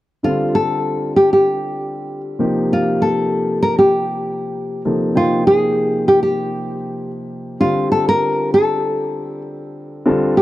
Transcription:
0, 0, Header, 1, 3, 480
1, 0, Start_track
1, 0, Tempo, 613497
1, 188, Time_signature, 4, 2, 24, 8
1, 8152, End_track
2, 0, Start_track
2, 0, Title_t, "Nylon-string guitar"
2, 0, Program_c, 0, 24
2, 190, Note_on_c, 0, 65, 65
2, 430, Note_on_c, 0, 69, 73
2, 436, Note_off_c, 0, 65, 0
2, 878, Note_off_c, 0, 69, 0
2, 911, Note_on_c, 0, 67, 64
2, 1024, Note_off_c, 0, 67, 0
2, 1039, Note_on_c, 0, 67, 59
2, 1725, Note_off_c, 0, 67, 0
2, 2135, Note_on_c, 0, 65, 67
2, 2361, Note_on_c, 0, 69, 71
2, 2369, Note_off_c, 0, 65, 0
2, 2833, Note_off_c, 0, 69, 0
2, 2837, Note_on_c, 0, 70, 78
2, 2959, Note_off_c, 0, 70, 0
2, 2962, Note_on_c, 0, 67, 64
2, 3764, Note_off_c, 0, 67, 0
2, 4045, Note_on_c, 0, 65, 75
2, 4277, Note_off_c, 0, 65, 0
2, 4280, Note_on_c, 0, 68, 80
2, 4754, Note_off_c, 0, 68, 0
2, 4757, Note_on_c, 0, 67, 75
2, 4863, Note_off_c, 0, 67, 0
2, 4872, Note_on_c, 0, 67, 64
2, 5561, Note_off_c, 0, 67, 0
2, 5951, Note_on_c, 0, 65, 73
2, 6191, Note_off_c, 0, 65, 0
2, 6194, Note_on_c, 0, 69, 76
2, 6319, Note_off_c, 0, 69, 0
2, 6327, Note_on_c, 0, 70, 82
2, 6677, Note_off_c, 0, 70, 0
2, 6681, Note_on_c, 0, 69, 71
2, 7364, Note_off_c, 0, 69, 0
2, 8115, Note_on_c, 0, 67, 65
2, 8152, Note_off_c, 0, 67, 0
2, 8152, End_track
3, 0, Start_track
3, 0, Title_t, "Grand piano"
3, 0, Program_c, 1, 0
3, 182, Note_on_c, 1, 50, 46
3, 188, Note_on_c, 1, 55, 43
3, 189, Note_on_c, 1, 65, 43
3, 190, Note_on_c, 1, 60, 42
3, 190, Note_on_c, 1, 69, 51
3, 1835, Note_off_c, 1, 50, 0
3, 1838, Note_off_c, 1, 55, 0
3, 1839, Note_off_c, 1, 65, 0
3, 1839, Note_off_c, 1, 69, 0
3, 1840, Note_off_c, 1, 60, 0
3, 1870, Note_on_c, 1, 53, 48
3, 1871, Note_on_c, 1, 48, 57
3, 1875, Note_on_c, 1, 58, 50
3, 1877, Note_on_c, 1, 63, 52
3, 1880, Note_on_c, 1, 67, 61
3, 3760, Note_off_c, 1, 48, 0
3, 3760, Note_off_c, 1, 53, 0
3, 3762, Note_off_c, 1, 58, 0
3, 3763, Note_off_c, 1, 63, 0
3, 3764, Note_off_c, 1, 67, 0
3, 3793, Note_on_c, 1, 48, 43
3, 3796, Note_on_c, 1, 58, 40
3, 3797, Note_on_c, 1, 53, 41
3, 3798, Note_on_c, 1, 69, 51
3, 3800, Note_on_c, 1, 63, 43
3, 4014, Note_off_c, 1, 48, 0
3, 4017, Note_off_c, 1, 53, 0
3, 4019, Note_off_c, 1, 58, 0
3, 4019, Note_off_c, 1, 63, 0
3, 4026, Note_on_c, 1, 48, 47
3, 4029, Note_on_c, 1, 53, 46
3, 4031, Note_on_c, 1, 58, 46
3, 4031, Note_on_c, 1, 63, 45
3, 4034, Note_off_c, 1, 69, 0
3, 4034, Note_on_c, 1, 79, 55
3, 5917, Note_off_c, 1, 48, 0
3, 5919, Note_off_c, 1, 53, 0
3, 5919, Note_off_c, 1, 58, 0
3, 5920, Note_off_c, 1, 63, 0
3, 5921, Note_off_c, 1, 79, 0
3, 5948, Note_on_c, 1, 50, 48
3, 5949, Note_on_c, 1, 55, 46
3, 5952, Note_on_c, 1, 60, 44
3, 5955, Note_on_c, 1, 67, 54
3, 5956, Note_on_c, 1, 65, 46
3, 7837, Note_off_c, 1, 50, 0
3, 7838, Note_off_c, 1, 55, 0
3, 7839, Note_off_c, 1, 60, 0
3, 7841, Note_off_c, 1, 67, 0
3, 7842, Note_off_c, 1, 65, 0
3, 7867, Note_on_c, 1, 60, 65
3, 7869, Note_on_c, 1, 50, 73
3, 7870, Note_on_c, 1, 55, 68
3, 7871, Note_on_c, 1, 65, 66
3, 7874, Note_on_c, 1, 69, 78
3, 8086, Note_off_c, 1, 50, 0
3, 8086, Note_off_c, 1, 60, 0
3, 8087, Note_off_c, 1, 55, 0
3, 8088, Note_off_c, 1, 65, 0
3, 8089, Note_off_c, 1, 69, 0
3, 8111, Note_on_c, 1, 50, 66
3, 8115, Note_on_c, 1, 55, 58
3, 8117, Note_on_c, 1, 60, 55
3, 8119, Note_on_c, 1, 65, 58
3, 8119, Note_on_c, 1, 69, 65
3, 8152, Note_off_c, 1, 50, 0
3, 8152, Note_off_c, 1, 55, 0
3, 8152, Note_off_c, 1, 60, 0
3, 8152, Note_off_c, 1, 65, 0
3, 8152, Note_off_c, 1, 69, 0
3, 8152, End_track
0, 0, End_of_file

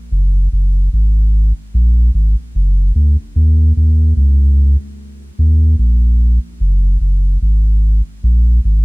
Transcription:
0, 0, Header, 1, 2, 480
1, 0, Start_track
1, 0, Tempo, 811908
1, 61, Time_signature, 4, 2, 24, 8
1, 5230, End_track
2, 0, Start_track
2, 0, Title_t, "Sub bass"
2, 0, Program_c, 0, 38
2, 68, Note_on_c, 0, 30, 101
2, 285, Note_off_c, 0, 30, 0
2, 310, Note_on_c, 0, 30, 88
2, 526, Note_off_c, 0, 30, 0
2, 550, Note_on_c, 0, 32, 98
2, 902, Note_off_c, 0, 32, 0
2, 1030, Note_on_c, 0, 34, 112
2, 1246, Note_off_c, 0, 34, 0
2, 1267, Note_on_c, 0, 32, 94
2, 1393, Note_off_c, 0, 32, 0
2, 1509, Note_on_c, 0, 30, 99
2, 1725, Note_off_c, 0, 30, 0
2, 1747, Note_on_c, 0, 38, 92
2, 1872, Note_off_c, 0, 38, 0
2, 1985, Note_on_c, 0, 39, 106
2, 2203, Note_off_c, 0, 39, 0
2, 2228, Note_on_c, 0, 39, 94
2, 2445, Note_off_c, 0, 39, 0
2, 2463, Note_on_c, 0, 37, 96
2, 2818, Note_off_c, 0, 37, 0
2, 3185, Note_on_c, 0, 39, 98
2, 3403, Note_off_c, 0, 39, 0
2, 3421, Note_on_c, 0, 34, 93
2, 3777, Note_off_c, 0, 34, 0
2, 3904, Note_on_c, 0, 30, 104
2, 4122, Note_off_c, 0, 30, 0
2, 4142, Note_on_c, 0, 30, 88
2, 4362, Note_off_c, 0, 30, 0
2, 4386, Note_on_c, 0, 32, 93
2, 4740, Note_off_c, 0, 32, 0
2, 4868, Note_on_c, 0, 34, 109
2, 5085, Note_off_c, 0, 34, 0
2, 5111, Note_on_c, 0, 32, 93
2, 5230, Note_off_c, 0, 32, 0
2, 5230, End_track
0, 0, End_of_file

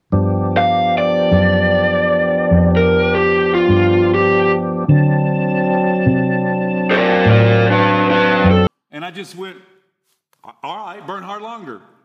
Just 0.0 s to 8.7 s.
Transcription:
0, 0, Header, 1, 4, 480
1, 0, Start_track
1, 0, Tempo, 792602
1, 78, Time_signature, 12, 3, 24, 8
1, 5251, End_track
2, 0, Start_track
2, 0, Title_t, "Lead electric guitar"
2, 0, Program_c, 0, 29
2, 347, Note_on_c, 0, 77, 61
2, 566, Note_off_c, 0, 77, 0
2, 594, Note_on_c, 0, 74, 56
2, 1632, Note_off_c, 0, 74, 0
2, 1676, Note_on_c, 0, 70, 55
2, 1890, Note_off_c, 0, 70, 0
2, 1906, Note_on_c, 0, 67, 57
2, 2125, Note_off_c, 0, 67, 0
2, 2147, Note_on_c, 0, 65, 57
2, 2482, Note_off_c, 0, 65, 0
2, 2509, Note_on_c, 0, 67, 62
2, 2727, Note_off_c, 0, 67, 0
2, 4183, Note_on_c, 0, 70, 55
2, 4188, Note_on_c, 0, 74, 62
2, 4406, Note_off_c, 0, 74, 0
2, 4410, Note_off_c, 0, 70, 0
2, 4419, Note_on_c, 0, 70, 56
2, 4424, Note_on_c, 0, 74, 59
2, 4632, Note_off_c, 0, 70, 0
2, 4644, Note_off_c, 0, 74, 0
2, 4667, Note_on_c, 0, 62, 51
2, 4673, Note_on_c, 0, 71, 49
2, 4877, Note_off_c, 0, 62, 0
2, 4887, Note_off_c, 0, 71, 0
2, 4907, Note_on_c, 0, 62, 53
2, 4911, Note_on_c, 0, 71, 58
2, 5116, Note_off_c, 0, 62, 0
2, 5127, Note_off_c, 0, 71, 0
2, 5152, Note_on_c, 0, 69, 63
2, 5251, Note_off_c, 0, 69, 0
2, 5251, End_track
3, 0, Start_track
3, 0, Title_t, "Tonewheel organ"
3, 0, Program_c, 1, 16
3, 74, Note_on_c, 1, 62, 49
3, 74, Note_on_c, 1, 67, 45
3, 75, Note_on_c, 1, 53, 46
3, 79, Note_on_c, 1, 59, 46
3, 2933, Note_off_c, 1, 53, 0
3, 2933, Note_off_c, 1, 62, 0
3, 2933, Note_off_c, 1, 67, 0
3, 2935, Note_off_c, 1, 59, 0
3, 2960, Note_on_c, 1, 60, 52
3, 2962, Note_on_c, 1, 81, 52
3, 2964, Note_on_c, 1, 54, 52
3, 2964, Note_on_c, 1, 62, 47
3, 5251, Note_off_c, 1, 54, 0
3, 5251, Note_off_c, 1, 60, 0
3, 5251, Note_off_c, 1, 62, 0
3, 5251, Note_off_c, 1, 81, 0
3, 5251, End_track
4, 0, Start_track
4, 0, Title_t, "Fingered electric bass"
4, 0, Program_c, 2, 33
4, 74, Note_on_c, 2, 43, 61
4, 775, Note_off_c, 2, 43, 0
4, 796, Note_on_c, 2, 42, 64
4, 1496, Note_off_c, 2, 42, 0
4, 1519, Note_on_c, 2, 41, 54
4, 2217, Note_off_c, 2, 41, 0
4, 2232, Note_on_c, 2, 43, 69
4, 2934, Note_off_c, 2, 43, 0
4, 2957, Note_on_c, 2, 50, 61
4, 3656, Note_off_c, 2, 50, 0
4, 3671, Note_on_c, 2, 48, 68
4, 4372, Note_off_c, 2, 48, 0
4, 4392, Note_on_c, 2, 45, 53
4, 5093, Note_off_c, 2, 45, 0
4, 5112, Note_on_c, 2, 42, 75
4, 5251, Note_off_c, 2, 42, 0
4, 5251, End_track
0, 0, End_of_file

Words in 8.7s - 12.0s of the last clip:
And I just went, All right, Bernhard Langer.